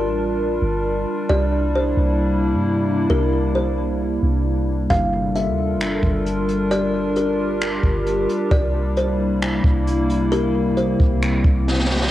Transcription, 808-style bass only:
0.06 A1
0.62 G1
1.30 C2
1.97 C2
2.53 G2
3.10 C2
4.23 C2
4.90 G1
5.47 D2
5.75 G1
6.03 G1
7.83 G1
8.51 C2
9.64 C2
11.00 C2
11.44 C2

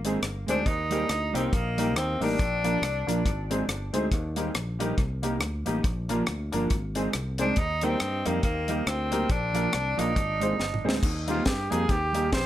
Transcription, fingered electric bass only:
Already playing: G#1
0.22 G1
0.48 D2
0.67 D#2
1.09 D2
1.34 C2
1.53 A#1
1.95 D#2
2.21 A1
2.40 A#1
2.82 C2
3.08 A#1
3.26 G#1
3.68 G1
3.94 D2
4.12 D#2
4.55 A#1
4.98 C2
5.42 D2
5.68 A1
5.84 A#1
6.28 D2
6.54 G1
6.71 G#1
7.15 C2
7.57 D#2
8.01 G2
8.27 F2
8.44 D#2
8.87 D2
9.30 A#1
9.74 C2
9.99 A#1
10.17 G#1
10.60 G1
10.86 D2
11.03 D#2
11.46 G2
11.72 F2
11.90 D#2
12.33 A#1

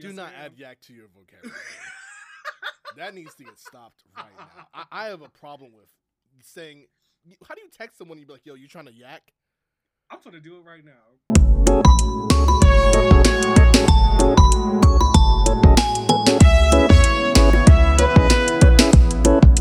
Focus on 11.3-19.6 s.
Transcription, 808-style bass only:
11.35 F#1
11.85 A1
12.30 C#2
12.62 F#1
13.11 E1
13.88 F#1
14.38 F#1
14.83 C#2
15.14 F#1
15.63 F#1
16.41 C#2
16.90 E2
17.36 G#1
17.67 C#2
18.16 B1
18.93 A1
19.43 A1

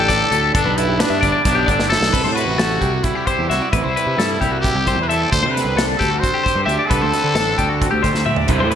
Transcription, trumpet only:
Already playing: A4
0.55 D4
0.77 E4
1.00 D4
1.45 D4
1.88 A4
2.33 F#4
3.04 E4
3.26 G4
3.48 F#4
3.70 E4
4.60 G4
5.02 B4
5.08 A4
5.31 C5
5.47 C5
5.51 B4
5.97 A4
6.19 C5
6.64 G4
6.86 A4

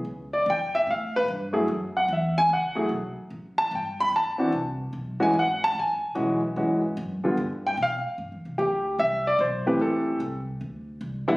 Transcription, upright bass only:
0.05 C#2
0.46 F2
0.87 A2
1.28 G2
1.68 F#2
2.08 E2
2.49 C#2
2.89 B1
3.16 muted upright bass stroke
3.30 A1
3.71 G1
4.12 D2
4.52 C2
4.93 B1
5.19 muted upright bass stroke
5.33 G#1
5.75 A1
6.15 B1
6.56 G#2
6.97 F#2
7.23 muted upright bass stroke
7.37 G2
7.77 B2
8.05 muted upright bass stroke
8.18 G2
8.32 E2
8.45 C2
8.59 D2
8.99 C2
9.39 B1
9.80 A1
10.20 C2
10.61 D2
11.01 C2

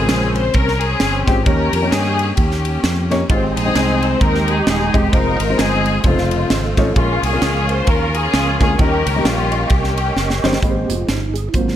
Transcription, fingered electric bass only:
0.09 A#1
0.55 C2
1.01 G1
1.27 G#1
1.46 D#2
1.73 F2
1.92 G2
2.38 D#2
2.83 F2
3.30 G#1
3.56 A#1
3.75 C2
4.21 D#2
4.67 D#1
4.94 E1
5.13 F1
5.40 G#1
5.59 G1
6.04 F1
6.50 G#1
6.77 A1
6.96 A#1
7.23 C2
7.42 C#2
7.87 D#2
8.33 C#2
8.61 D2
8.79 D#2
9.06 C#2
9.25 A#1
9.70 C2
10.16 F#1
10.43 G1
10.62 G#1
10.89 F1
11.08 G1
11.54 G#1

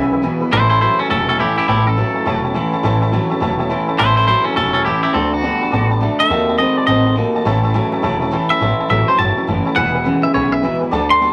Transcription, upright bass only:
Already playing: B1
0.42 muted upright bass stroke
0.52 A1
0.99 muted upright bass stroke
1.10 E1
1.58 muted upright bass stroke
1.68 A1
2.15 muted upright bass stroke
2.26 E1
2.73 muted upright bass stroke
2.84 A1
3.30 muted upright bass stroke
3.41 E1
3.88 muted upright bass stroke
4.00 A1
4.46 muted upright bass stroke
4.57 E1
5.04 muted upright bass stroke
5.15 D2
5.62 muted upright bass stroke
5.73 A1
6.19 muted upright bass stroke
6.30 D#2
6.76 muted upright bass stroke
6.87 A1
7.34 muted upright bass stroke
7.45 A1
7.92 muted upright bass stroke
8.03 E1
8.50 muted upright bass stroke
8.61 A1
8.79 muted upright bass stroke
8.90 A1
9.18 G1
9.36 muted upright bass stroke
9.48 F#1
9.66 muted upright bass stroke
9.77 E1
10.24 muted upright bass stroke
10.35 B1
10.81 muted upright bass stroke
10.92 D2

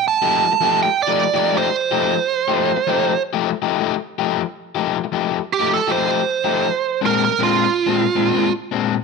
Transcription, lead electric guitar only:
0.08 A5
0.83 G5
1.02 D5
1.58 C5
5.53 G4
5.74 A4
5.92 C5
7.06 A#4
7.25 A#4
7.43 F4

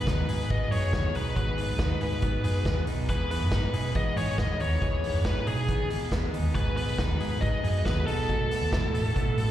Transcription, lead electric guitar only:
Already playing: B4
0.51 D#5
0.72 C#5
1.15 B4
1.37 B4
3.09 B4
3.31 B4
3.96 D#5
4.18 C#5
4.39 D#5
4.61 C#5
5.26 B4
5.48 G#4
6.55 B4
6.77 B4
7.41 D#5
7.85 B4
8.07 A4

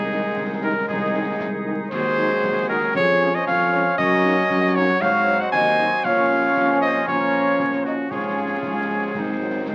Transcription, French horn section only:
0.11 D#3 G#3 D#4
0.63 D#3 G#3 D#4
1.14 D#3 G#3 D#4
1.66 D#3 G#3 D#4
2.17 F#3 G#3 D#4
2.68 F#3 G#3 D#4
3.20 F3 G#3 C#4
3.72 F3 G#3 C#4
4.24 A#3 C#4 D#4
4.75 A#3 C#4 D#4
5.27 F#3 C4 D#4
5.79 F#3 C4 D#4
6.05 F3 C#4
7.08 F3 C#4
8.11 F3 C#4
9.14 D#3 C4 D#4

